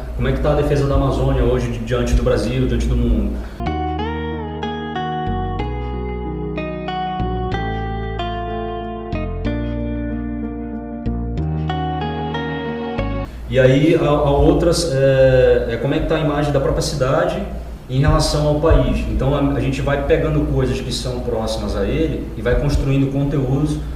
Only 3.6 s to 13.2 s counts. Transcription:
3.65 5.23 D#2 medium
3.65 4.94 D#3 soft
3.65 3.99 F#4 medium
3.99 4.61 A#3 soft
3.99 4.44 A#4 medium
4.31 5.55 D#4 soft
4.44 4.59 G#4 medium
4.63 5.26 A#3 soft
4.63 4.95 G#4 medium
4.96 5.57 D#3 soft
4.96 5.55 F#4 medium
5.26 5.57 F#1 medium
5.26 5.58 A#3 soft
5.59 7.16 B1 medium
5.59 7.48 B3 medium
5.59 6.59 G#4 medium
5.92 6.55 F#3 soft
6.25 7.49 D#3 soft
6.56 7.20 F#3 soft
6.56 6.86 D#4 medium
6.88 7.54 F#4 medium
7.19 7.50 A#1 medium
7.19 7.52 F#3 soft
7.52 9.08 A1 medium
7.52 7.84 A3 medium
7.52 8.19 G4 medium
7.85 8.15 A3 soft
8.17 8.46 A3 soft
8.17 9.17 F4 medium
8.48 8.79 A3 soft
8.80 9.11 A3 soft
9.12 9.43 F1 medium
9.12 9.44 A3 soft
9.12 9.23 D#4 medium
9.45 11.01 A#1 medium
9.45 9.75 A#3 medium
9.45 11.02 D4 medium
9.77 10.09 A#3 soft
10.10 10.41 A#3 soft
10.42 10.71 A#3 soft
10.73 11.05 A#3 soft
11.06 11.36 A#1 medium
11.06 11.37 A#3 soft
11.37 12.94 D#2 medium
11.37 13.25 D#3 medium
11.37 13.25 A#3 medium
11.37 13.25 C#4 medium
11.37 13.25 F#4 medium
11.70 12.33 C#4 soft
11.70 12.00 F#4 medium
12.01 12.64 A#3 soft
12.01 12.34 G#4 medium
12.34 12.96 C#4 soft
12.34 12.94 A#4 medium
12.66 13.25 A#3 soft
12.97 13.25 G#1 medium
12.97 13.25 C#4 soft
12.97 13.25 C#5 medium

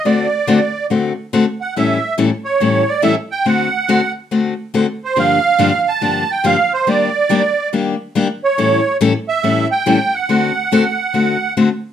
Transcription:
0.05 0.26 D3 medium
0.05 0.26 A3 medium
0.05 0.26 C4 medium
0.05 0.26 F#4 medium
0.05 0.27 A4 medium
0.05 0.86 D5 medium
0.47 0.59 D3 medium
0.47 0.59 A3 medium
0.47 0.59 C4 medium
0.47 0.59 F#4 medium
0.47 0.59 A4 medium
0.90 1.11 D3 medium
0.90 1.12 A3 medium
0.90 1.12 C4 medium
0.90 1.12 F#4 medium
0.90 1.12 A4 medium
1.33 1.44 D3 medium
1.33 1.44 A3 medium
1.33 1.44 C4 medium
1.33 1.44 F#4 medium
1.33 1.45 A4 medium
1.61 1.74 F#5 medium
1.76 1.97 A2 medium
1.76 1.97 E3 medium
1.76 1.97 G3 medium
1.76 1.97 C#4 medium
1.76 1.98 E4 medium
1.76 1.98 A4 medium
1.76 2.16 E5 medium
2.18 2.29 A2 medium
2.18 2.29 E3 medium
2.18 2.29 G3 medium
2.18 2.29 C#4 medium
2.18 2.29 E4 medium
2.18 2.30 A4 medium
2.45 2.90 C#5 medium
2.60 2.82 A2 medium
2.60 2.82 E3 medium
2.60 2.82 G3 medium
2.60 2.82 C#4 medium
2.60 2.82 E4 medium
2.60 2.82 A4 medium
2.89 3.02 D5 medium
3.02 3.14 A2 medium
3.02 3.14 E3 medium
3.02 3.14 G3 medium
3.02 3.14 C#4 medium
3.02 3.14 E4 medium
3.02 3.14 A4 medium
3.02 3.15 E5 medium
3.32 3.47 G5 medium
3.46 3.67 D3 medium
3.46 3.67 A3 medium
3.46 3.67 C4 medium
3.46 3.67 F#4 medium
3.46 3.68 A4 medium
3.46 4.12 F#5 medium
3.88 4.00 D3 medium
3.88 4.00 A3 medium
3.88 4.00 C4 medium
3.88 4.00 F#4 loud
3.88 4.00 A4 medium
4.31 4.53 D3 medium
4.31 4.53 A3 medium
4.31 4.53 C4 medium
4.31 4.53 F#4 medium
4.31 4.53 A4 medium
4.74 4.85 D3 medium
4.74 4.85 A3 medium
4.74 4.85 C4 medium
4.74 4.85 F#4 medium
4.74 4.86 A4 medium
5.05 5.18 C5 medium
5.16 5.38 G2 medium
5.16 5.38 D3 medium
5.16 5.38 F3 medium
5.16 5.38 A#3 medium
5.16 5.38 D4 medium
5.16 5.38 G4 medium
5.16 5.89 F5 loud
5.58 5.70 G2 medium
5.58 5.70 D3 medium
5.58 5.70 F3 medium
5.58 5.70 A#3 medium
5.58 5.71 D4 loud
5.58 5.71 G4 medium
5.89 6.31 A5 medium
6.01 6.23 G2 medium
6.01 6.23 D3 medium
6.01 6.23 F3 medium
6.01 6.23 A#3 medium
6.01 6.23 D4 medium
6.01 6.23 G4 medium
6.31 6.46 G5 medium
6.44 6.55 G2 medium
6.44 6.55 D3 medium
6.44 6.56 F3 medium
6.44 6.56 A#3 medium
6.44 6.56 D4 medium
6.44 6.56 G4 medium
6.44 6.73 F5 medium
6.74 6.88 C5 medium
6.87 7.08 D#3 medium
6.87 7.08 G3 medium
6.87 7.09 A#3 medium
6.87 7.09 D4 medium
6.87 7.09 G4 medium
6.87 7.69 D5 medium
7.29 7.41 D#3 medium
7.29 7.41 G3 medium
7.29 7.41 A#3 medium
7.29 7.41 D4 medium
7.29 7.41 G4 loud
7.73 7.94 D#3 medium
7.73 7.94 G3 medium
7.73 7.94 A#3 medium
7.73 7.94 D4 medium
7.73 7.95 G4 medium
8.15 8.26 D#3 medium
8.15 8.27 G3 medium
8.15 8.27 A#3 medium
8.15 8.27 D4 medium
8.15 8.27 G4 medium
8.44 8.97 C#5 medium
8.58 8.79 A2 medium
8.58 8.79 E3 medium
8.58 8.79 G3 medium
8.58 8.80 C#4 medium
8.58 8.80 E4 medium
8.58 8.80 A4 medium
9.01 9.12 A2 medium
9.01 9.12 E3 loud
9.01 9.12 G3 medium
9.01 9.12 C#4 loud
9.01 9.12 E4 loud
9.01 9.12 A4 loud
9.28 9.68 E5 medium
9.43 9.65 A2 medium
9.43 9.65 E3 medium
9.43 9.65 G3 medium
9.43 9.65 C#4 medium
9.43 9.65 E4 medium
9.43 9.65 A4 medium
9.71 10.15 G5 loud
9.86 9.97 A2 medium
9.86 9.97 E3 medium
9.86 9.98 G3 medium
9.86 9.98 C#4 medium
9.86 9.98 E4 medium
9.86 9.98 A4 medium
10.15 11.53 F#5 medium
10.29 10.50 D3 medium
10.29 10.50 A3 medium
10.29 10.50 C4 medium
10.29 10.51 F#4 medium
10.29 10.51 A4 medium
10.72 10.83 D3 medium
10.72 10.83 A3 medium
10.72 10.83 C4 medium
10.72 10.83 F#4 loud
10.72 10.83 A4 loud
11.14 11.35 D3 medium
11.14 11.35 A3 medium
11.14 11.36 C4 medium
11.14 11.36 F#4 medium
11.14 11.36 A4 medium
11.57 11.68 D3 medium
11.57 11.68 A3 medium
11.57 11.68 C4 medium
11.57 11.68 F#4 medium
11.57 11.68 A4 medium

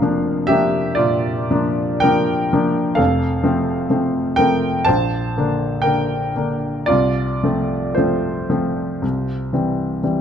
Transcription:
0.00 2.98 F1 medium
0.00 2.98 F2 medium
0.00 0.02 F3 medium
0.00 0.46 F3 medium
0.00 0.03 A#3 medium
0.00 0.46 A#3 medium
0.00 0.03 D4 medium
0.00 0.47 D4 medium
0.00 0.45 A#4 medium
0.00 0.48 F5 loud
0.47 0.95 F3 medium
0.47 0.94 G4 medium
0.47 0.97 E5 loud
0.51 0.95 A#3 medium
0.51 0.96 D4 medium
0.95 1.99 F4 medium
0.95 2.02 D5 medium
0.99 1.50 A#2 medium
1.51 2.00 F3 medium
1.51 2.00 A#3 medium
1.51 2.00 D4 medium
2.00 2.49 F3 medium
2.00 2.94 A#4 medium
2.00 2.97 G5 loud
2.04 2.49 A#3 medium
2.04 2.49 D4 medium
2.53 2.95 F3 medium
2.53 2.95 A#3 medium
2.53 2.95 D4 medium
2.95 3.43 F1 medium
2.95 3.43 F2 medium
2.95 4.34 A4 medium
2.95 4.37 F5 medium
3.44 3.86 F3 medium
3.44 3.87 A3 medium
3.44 3.87 C4 medium
3.90 4.35 F3 medium
3.90 4.35 A3 medium
3.90 4.35 C4 medium
4.36 4.84 F3 medium
4.36 4.85 A3 medium
4.36 4.84 A#4 medium
4.36 4.87 G5 loud
4.40 4.85 C4 medium
4.85 5.36 A#1 medium
4.85 5.80 C5 medium
4.85 5.84 A5 loud
5.37 5.82 D3 medium
5.37 5.82 A#3 medium
5.37 5.82 D4 medium
5.82 6.32 D3 medium
5.82 6.83 A#4 medium
5.82 6.86 G5 loud
5.86 6.32 A#3 soft
5.86 6.32 D4 medium
6.36 6.84 D3 medium
6.36 6.85 A#3 medium
6.36 6.85 D4 medium
6.86 7.42 C2 medium
6.86 7.92 F4 medium
6.86 7.96 D5 medium
7.43 7.93 F3 medium
7.43 7.94 A3 medium
7.43 7.94 C4 medium
7.95 8.47 F3 medium
7.95 8.47 A3 medium
7.95 10.00 F4 medium
7.95 10.04 C5 medium
7.99 8.47 C4 medium
8.50 8.98 F3 medium
8.50 8.98 A3 medium
8.50 8.99 C4 medium
9.02 9.52 C2 medium
9.53 10.00 E3 soft
9.53 10.01 G3 medium
9.53 10.01 C4 medium
10.03 10.21 E3 soft
10.03 10.21 G3 medium
10.03 10.21 C4 medium

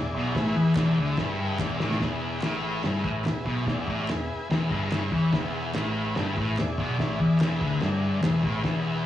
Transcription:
0.00 0.13 E1 medium
0.00 0.11 E2 medium
0.00 0.34 E4 medium
0.00 0.34 G#4 medium
0.00 0.34 D5 medium
0.14 0.34 B1 medium
0.14 0.36 B2 medium
0.35 0.55 A1 loud
0.35 0.57 A2 loud
0.35 0.74 E4 loud
0.35 0.74 G#4 loud
0.35 0.74 B4 loud
0.35 kick loud
0.35 snare loud
0.35 crash medium
0.56 0.75 E2 loud
0.56 0.77 E3 loud
0.75 0.96 E1 medium
0.75 0.97 E2 loud
0.75 1.16 E4 medium
0.75 1.16 G#4 medium
0.75 1.17 D5 medium
0.75 kick loud
0.75 snare loud
0.75 clap loud
0.75 crash medium
0.97 1.17 D2 medium
0.97 1.18 D3 loud
1.17 1.57 G1 medium
1.17 1.59 G2 loud
1.17 1.38 E4 medium
1.17 1.38 G#4 medium
1.17 1.38 B4 loud
1.17 kick loud
1.17 snare loud
1.17 crash medium
1.39 1.59 E4 medium
1.39 1.59 G#4 medium
1.39 1.59 B4 medium
1.59 1.79 E1 medium
1.59 1.80 E2 loud
1.59 1.99 E4 medium
1.59 1.99 G#4 medium
1.59 1.99 D5 medium
1.59 kick loud
1.59 snare medium
1.59 clap loud
1.80 2.00 A1 medium
1.80 2.01 A2 loud
1.80 snare medium
1.91 snare medium
2.00 2.40 E1 medium
2.00 2.42 E2 loud
2.00 2.41 E4 medium
2.00 2.41 G#4 medium
2.00 2.41 B4 medium
2.00 kick loud
2.00 snare loud
2.00 crash medium
2.42 2.81 A1 loud
2.42 2.83 A2 loud
2.42 2.82 E4 medium
2.42 2.83 G#4 medium
2.42 2.83 B4 medium
2.42 snare loud
2.42 clap medium
2.42 crash medium
2.83 3.04 G1 medium
2.83 3.04 G2 loud
2.83 3.24 E4 medium
2.83 3.24 G#4 medium
2.83 3.24 B4 loud
2.83 snare loud
2.83 crash medium
3.03 3.24 A1 medium
3.03 3.24 A2 loud
3.03 kick loud
3.24 3.45 E1 medium
3.24 3.42 E2 medium
3.24 3.65 E4 medium
3.24 3.65 G#4 medium
3.24 3.65 B4 medium
3.24 snare loud
3.24 clap medium
3.24 crash medium
3.46 3.66 B1 medium
3.46 3.66 B2 loud
3.46 kick loud
3.66 3.86 E1 medium
3.66 3.87 E2 loud
3.66 4.07 E4 medium
3.66 4.07 G#4 medium
3.66 4.07 D5 medium
3.66 kick loud
3.66 snare loud
3.66 crash medium
3.87 4.07 A1 loud
3.87 4.09 A2 loud
3.87 kick medium
4.08 4.28 E1 medium
4.08 4.26 E2 medium
4.08 4.48 E4 medium
4.08 4.49 G#4 medium
4.08 4.49 B4 loud
4.08 snare loud
4.08 clap medium
4.08 crash medium
4.50 4.70 E1 medium
4.50 4.71 E2 loud
4.50 4.89 E4 medium
4.50 4.90 G#4 medium
4.50 4.90 B4 medium
4.50 snare loud
4.50 crash medium
4.71 5.10 G1 loud
4.71 5.12 G2 loud
4.71 kick loud
4.91 5.31 E4 medium
4.91 5.31 G#4 medium
4.91 snare loud
4.91 clap medium
4.91 crash medium
4.96 5.32 C#5 medium
5.12 5.31 E2 medium
5.12 5.32 E3 loud
5.12 kick loud
5.32 5.72 E1 loud
5.32 5.74 E2 loud
5.32 5.72 E4 medium
5.32 5.72 G#4 medium
5.32 5.72 B4 loud
5.32 kick loud
5.32 snare loud
5.32 crash medium
5.73 6.13 A1 loud
5.73 6.16 A2 loud
5.73 6.14 E4 medium
5.73 6.14 G#4 medium
5.73 6.14 B4 medium
5.73 snare loud
5.73 clap medium
5.73 crash medium
6.15 6.35 G1 loud
6.15 6.36 G2 loud
6.15 6.56 E4 medium
6.15 6.55 G#4 medium
6.15 6.56 B4 medium
6.15 snare loud
6.15 crash medium
6.36 6.56 A1 loud
6.36 6.57 A2 loud
6.36 kick loud
6.57 6.76 E1 medium
6.57 6.74 E2 medium
6.57 6.98 E4 medium
6.57 snare loud
6.57 clap medium
6.57 crash medium
6.61 6.98 G#4 medium
6.61 6.98 D5 loud
6.78 6.97 B1 medium
6.78 6.99 B2 loud
6.78 kick loud
6.99 7.18 A1 loud
6.99 7.19 A2 loud
6.99 7.38 E4 medium
6.99 7.39 G#4 medium
6.99 7.39 D5 medium
6.99 kick loud
6.99 snare loud
6.99 crash medium
7.20 7.39 E2 medium
7.20 7.40 E3 loud
7.20 kick medium
7.40 7.60 E1 loud
7.40 7.61 E2 loud
7.40 7.80 E4 medium
7.40 7.80 G#4 medium
7.40 7.80 B4 loud
7.40 snare loud
7.40 clap medium
7.40 crash medium
7.61 7.80 D2 medium
7.61 7.81 D3 loud
7.61 kick loud
7.80 8.21 G1 medium
7.80 8.21 G2 loud
7.80 8.21 E4 medium
7.80 8.21 G#4 medium
7.80 8.22 D5 medium
7.80 snare loud
7.80 crash medium
8.22 8.43 E1 medium
8.22 8.42 E2 loud
8.22 8.63 E4 medium
8.22 snare loud
8.22 clap loud
8.22 crash medium
8.26 8.63 G#4 medium
8.26 8.63 B4 medium
8.43 8.63 A1 medium
8.43 8.63 A2 medium
8.43 kick loud
8.63 9.03 E1 loud
8.63 9.05 E2 loud
8.63 9.04 E4 medium
8.63 9.04 G#4 medium
8.63 kick loud
8.63 snare loud
8.63 crash medium
8.67 9.05 B4 medium

